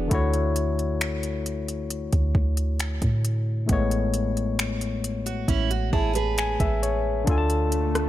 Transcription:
0.00 0.13 E3 medium
0.00 0.13 B3 medium
0.00 0.13 F#4 medium
0.00 0.13 G#4 medium
0.00 0.13 D5 medium
0.08 2.09 D2 loud
0.08 3.64 D3 medium
0.08 3.65 A3 medium
0.08 3.65 E4 medium
0.08 kick loud
0.08 closed hi-hat medium
0.13 3.66 F#4 medium
0.13 3.67 C#5 medium
0.34 closed hi-hat soft
0.56 closed hi-hat medium
0.79 closed hi-hat soft
1.01 finger snap loud
1.01 closed hi-hat medium
1.23 closed hi-hat soft
1.46 closed hi-hat medium
1.68 closed hi-hat soft
1.90 closed hi-hat medium
2.12 2.34 D2 medium
2.12 kick medium
2.12 closed hi-hat soft
2.35 3.00 D2 loud
2.35 kick medium
2.57 closed hi-hat medium
2.79 finger snap loud
2.79 closed hi-hat medium
3.02 3.67 A2 loud
3.02 kick medium
3.02 closed hi-hat soft
3.25 closed hi-hat medium
3.66 5.45 A1 loud
3.66 7.22 A2 medium
3.66 7.23 A3 medium
3.66 7.24 B3 medium
3.66 kick loud
3.66 closed hi-hat medium
3.71 7.24 G#3 medium
3.71 6.81 C#5 medium
3.91 closed hi-hat soft
4.14 closed hi-hat medium
4.37 closed hi-hat soft
4.59 finger snap loud
4.59 closed hi-hat medium
4.81 closed hi-hat soft
5.04 closed hi-hat medium
5.26 5.47 F#4 medium
5.26 closed hi-hat soft
5.48 5.91 A1 loud
5.48 5.70 C#4 medium
5.48 5.70 E4 medium
5.48 kick medium
5.48 closed hi-hat medium
5.71 5.92 F#4 medium
5.71 closed hi-hat soft
5.93 6.58 A1 loud
5.93 6.15 E4 medium
5.93 6.14 G#4 medium
5.93 6.35 A5 medium
5.93 kick medium
6.15 7.24 G#4 medium
6.15 7.23 B4 medium
6.15 closed hi-hat medium
6.38 6.59 G#5 medium
6.38 finger snap medium
6.38 closed hi-hat medium
6.60 7.25 A1 loud
6.60 6.81 E5 medium
6.60 kick medium
6.60 closed hi-hat soft
6.83 7.24 C#5 medium
6.83 closed hi-hat medium
7.24 8.08 D2 loud
7.24 8.08 D3 medium
7.24 8.08 D4 medium
7.24 8.08 F4 medium
7.24 kick loud
7.24 closed hi-hat medium
7.24 swell medium
7.30 8.08 A4 medium
7.30 7.36 G#5 medium
7.38 8.08 A5 medium
7.50 closed hi-hat soft
7.72 closed hi-hat medium
7.95 cross-stick loud
7.95 closed hi-hat soft

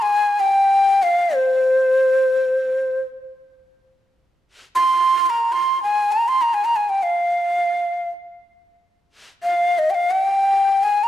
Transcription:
0.02 0.41 G#5 medium
0.40 1.04 G5 medium
1.03 1.36 F5 medium
1.35 3.01 C5 medium
4.75 5.26 C6 medium
5.26 5.54 A#5 medium
5.26 5.31 C6 medium
5.52 5.82 C6 medium
5.83 6.14 G#5 medium
6.12 6.30 A#5 medium
6.28 6.43 C6 medium
6.42 6.55 A#5 medium
6.54 6.66 G#5 medium
6.65 6.78 A#5 medium
6.76 6.91 G#5 medium
6.89 7.04 G5 medium
7.03 8.09 F5 medium
9.43 9.80 F5 medium
9.79 9.92 D#5 medium
9.90 9.96 G5 medium
9.95 10.12 F5 medium
10.11 10.85 G5 medium
10.83 11.05 G#5 medium
11.04 11.08 A#5 medium

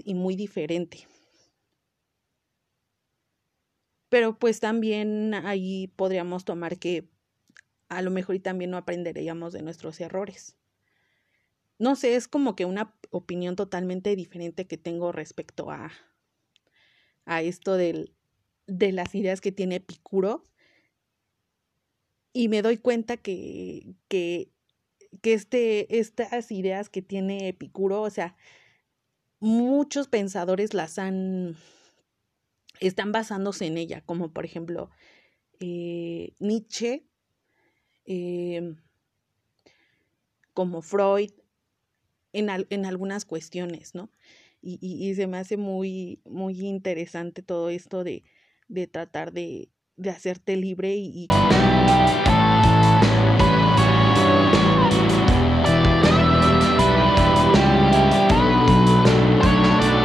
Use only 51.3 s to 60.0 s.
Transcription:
51.30 51.41 G1 medium
51.30 52.26 E3 medium
51.30 52.64 E3 medium
51.30 52.65 E3 medium
51.30 51.51 G3 medium
51.30 51.52 G3 medium
51.30 51.50 B3 medium
51.30 52.30 B3 medium
51.30 52.31 B3 medium
51.30 52.26 D4 medium
51.30 51.87 G4 medium
51.30 51.90 G4 medium
51.30 51.51 B4 loud
51.30 52.23 D5 medium
51.30 52.23 E5 medium
51.30 52.23 B5 medium
51.30 closed hi-hat medium
51.50 52.08 B1 medium
51.50 52.30 G3 medium
51.50 52.31 G3 medium
51.50 53.00 B3 medium
51.50 52.29 G4 medium
51.50 snare loud
51.50 closed hi-hat medium
51.88 52.30 G4 medium
51.88 53.81 G4 medium
51.88 52.31 G4 medium
51.88 closed hi-hat medium
52.07 closed hi-hat medium
52.24 52.55 A1 medium
52.24 54.15 A2 medium
52.24 54.16 A2 medium
52.24 53.38 G3 medium
52.24 55.25 C#5 medium
52.24 55.24 F#5 medium
52.24 55.24 B5 medium
52.24 kick loud
52.24 closed hi-hat medium
52.29 52.99 A4 medium
52.63 52.92 A1 medium
52.63 54.15 E3 medium
52.63 54.53 E3 medium
52.63 kick medium
52.63 closed hi-hat medium
52.83 closed hi-hat medium
53.01 53.30 A1 medium
53.01 53.76 G3 medium
53.01 54.52 B3 medium
53.01 54.15 C#4 medium
53.01 snare loud
53.01 closed hi-hat medium
53.39 53.68 A1 medium
53.39 55.28 G3 medium
53.39 54.53 G3 medium
53.39 55.28 C#4 medium
53.39 53.79 B4 medium
53.39 kick medium
53.39 closed hi-hat medium
53.77 54.06 A1 loud
53.77 54.53 G3 medium
53.77 55.28 C#4 medium
53.77 54.90 F#4 medium
53.77 54.87 C#5 loud
53.77 closed hi-hat medium
54.15 54.44 G2 medium
54.15 55.29 E3 medium
54.15 55.29 C#4 medium
54.15 54.89 F#4 medium
54.15 closed hi-hat medium
54.52 54.82 A1 medium
54.52 55.29 G3 medium
54.52 55.27 B3 medium
54.52 snare loud
54.52 closed hi-hat medium
54.90 55.19 A1 medium
54.90 55.28 F#4 medium
54.90 55.29 F#4 medium
54.90 closed hi-hat medium
55.09 closed hi-hat medium
55.27 55.56 E1 loud
55.27 57.17 E2 medium
55.27 57.18 E2 medium
55.27 56.02 B3 medium
55.27 58.27 G4 medium
55.27 58.27 D5 medium
55.27 58.27 E5 medium
55.27 60.05 B5 medium
55.27 kick loud
55.27 closed hi-hat medium
55.65 55.95 E1 medium
55.65 57.16 E3 medium
55.65 57.56 E3 medium
55.65 56.03 D5 medium
55.65 closed hi-hat medium
55.85 kick medium
56.03 56.61 E1 medium
56.03 56.78 G3 medium
56.03 56.40 B3 medium
56.03 57.18 D4 medium
56.03 56.81 E5 loud
56.03 snare loud
56.03 closed hi-hat medium
56.41 57.55 G3 medium
56.41 57.54 B3 medium
56.41 59.44 D4 medium
56.41 closed hi-hat medium
56.61 snare soft
56.61 closed hi-hat medium
56.78 57.07 B1 loud
56.78 57.55 G3 medium
56.78 60.05 D4 medium
56.78 57.92 E4 medium
56.78 57.55 B4 loud
56.78 closed hi-hat medium
57.16 57.45 E1 medium
57.16 58.30 E3 medium
57.16 59.06 D4 medium
57.16 57.91 G4 medium
57.16 kick medium
57.16 closed hi-hat medium
57.36 closed hi-hat medium
57.54 58.11 C#2 medium
57.54 58.31 G3 medium
57.54 59.79 B3 medium
57.54 58.31 G4 medium
57.54 snare loud
57.54 closed hi-hat medium
57.92 58.30 E4 medium
57.92 58.30 G4 medium
57.92 closed hi-hat medium
58.11 closed hi-hat medium
58.29 58.58 B1 medium
58.29 60.05 B2 medium
58.29 59.04 F#3 medium
58.29 60.05 D4 medium
58.29 60.05 A4 medium
58.29 59.02 B4 medium
58.29 60.05 F#5 medium
58.29 kick loud
58.29 closed hi-hat medium
58.68 58.96 B1 medium
58.68 60.05 F#3 medium
58.68 kick medium
58.68 closed hi-hat medium
58.86 closed hi-hat medium
59.05 59.34 B1 medium
59.05 59.41 F#3 medium
59.05 59.82 A3 medium
59.05 60.05 D4 medium
59.05 snare loud
59.05 closed hi-hat medium
59.41 59.72 B1 medium
59.41 60.05 F#3 medium
59.41 60.05 A3 medium
59.41 60.05 D4 medium
59.41 59.80 C#5 medium
59.41 kick medium
59.41 closed hi-hat medium
59.63 snare soft
59.80 60.05 B1 medium
59.80 60.05 A3 medium
59.80 60.05 F#4 medium
59.80 60.05 D5 loud
59.80 closed hi-hat medium

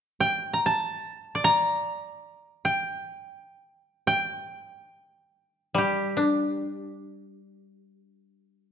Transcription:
0.20 1.55 G5 medium
0.53 0.72 A#5 medium
0.66 1.50 A5 medium
1.35 2.95 D5 medium
1.44 2.66 A#5 medium
2.65 4.04 G5 medium
4.07 5.74 G5 medium
5.74 8.72 G3 medium
5.74 8.65 G4 medium
6.17 8.72 D4 soft

